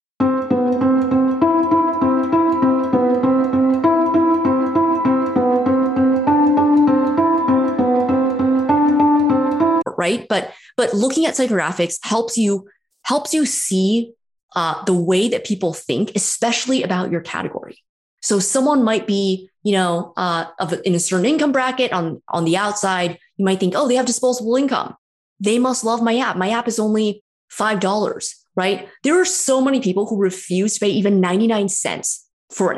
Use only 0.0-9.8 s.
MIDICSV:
0, 0, Header, 1, 2, 480
1, 0, Start_track
1, 0, Key_signature, 0, "major"
1, 0, Tempo, 606061
1, 161, Time_signature, 4, 2, 24, 8
1, 7781, End_track
2, 0, Start_track
2, 0, Title_t, "Felt piano"
2, 0, Program_c, 0, 0
2, 159, Note_on_c, 0, 60, 67
2, 289, Note_off_c, 0, 60, 0
2, 399, Note_on_c, 0, 59, 61
2, 529, Note_off_c, 0, 59, 0
2, 641, Note_on_c, 0, 60, 63
2, 771, Note_off_c, 0, 60, 0
2, 880, Note_on_c, 0, 60, 60
2, 1010, Note_off_c, 0, 60, 0
2, 1120, Note_on_c, 0, 64, 68
2, 1250, Note_off_c, 0, 64, 0
2, 1356, Note_on_c, 0, 64, 60
2, 1487, Note_off_c, 0, 64, 0
2, 1595, Note_on_c, 0, 60, 60
2, 1726, Note_off_c, 0, 60, 0
2, 1840, Note_on_c, 0, 64, 64
2, 1970, Note_off_c, 0, 64, 0
2, 2076, Note_on_c, 0, 60, 69
2, 2207, Note_off_c, 0, 60, 0
2, 2319, Note_on_c, 0, 59, 62
2, 2449, Note_off_c, 0, 59, 0
2, 2559, Note_on_c, 0, 60, 69
2, 2689, Note_off_c, 0, 60, 0
2, 2795, Note_on_c, 0, 60, 58
2, 2926, Note_off_c, 0, 60, 0
2, 3039, Note_on_c, 0, 64, 70
2, 3169, Note_off_c, 0, 64, 0
2, 3278, Note_on_c, 0, 64, 62
2, 3408, Note_off_c, 0, 64, 0
2, 3522, Note_on_c, 0, 60, 64
2, 3651, Note_off_c, 0, 60, 0
2, 3763, Note_on_c, 0, 64, 66
2, 3892, Note_off_c, 0, 64, 0
2, 3998, Note_on_c, 0, 60, 71
2, 4129, Note_off_c, 0, 60, 0
2, 4242, Note_on_c, 0, 59, 64
2, 4371, Note_off_c, 0, 59, 0
2, 4482, Note_on_c, 0, 60, 67
2, 4611, Note_off_c, 0, 60, 0
2, 4722, Note_on_c, 0, 60, 61
2, 4851, Note_off_c, 0, 60, 0
2, 4965, Note_on_c, 0, 62, 69
2, 5094, Note_off_c, 0, 62, 0
2, 5203, Note_on_c, 0, 62, 62
2, 5332, Note_off_c, 0, 62, 0
2, 5443, Note_on_c, 0, 60, 69
2, 5572, Note_off_c, 0, 60, 0
2, 5681, Note_on_c, 0, 64, 70
2, 5811, Note_off_c, 0, 64, 0
2, 5924, Note_on_c, 0, 60, 69
2, 6053, Note_off_c, 0, 60, 0
2, 6165, Note_on_c, 0, 59, 61
2, 6294, Note_off_c, 0, 59, 0
2, 6404, Note_on_c, 0, 60, 65
2, 6532, Note_off_c, 0, 60, 0
2, 6645, Note_on_c, 0, 60, 60
2, 6774, Note_off_c, 0, 60, 0
2, 6882, Note_on_c, 0, 62, 67
2, 7011, Note_off_c, 0, 62, 0
2, 7124, Note_on_c, 0, 62, 65
2, 7253, Note_off_c, 0, 62, 0
2, 7361, Note_on_c, 0, 60, 67
2, 7491, Note_off_c, 0, 60, 0
2, 7603, Note_on_c, 0, 64, 65
2, 7732, Note_off_c, 0, 64, 0
2, 7781, End_track
0, 0, End_of_file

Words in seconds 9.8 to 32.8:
Right. But but looking at psychographics helps you helps you see uh, the way that people think, especially about your category. So someone might be, you know, uh, of in a certain income bracket on on the outside. You might think, oh, they have disposable income. They must love my app. My app is only five dollars, right? There are so many people who refuse to pay even ninety nine cents for an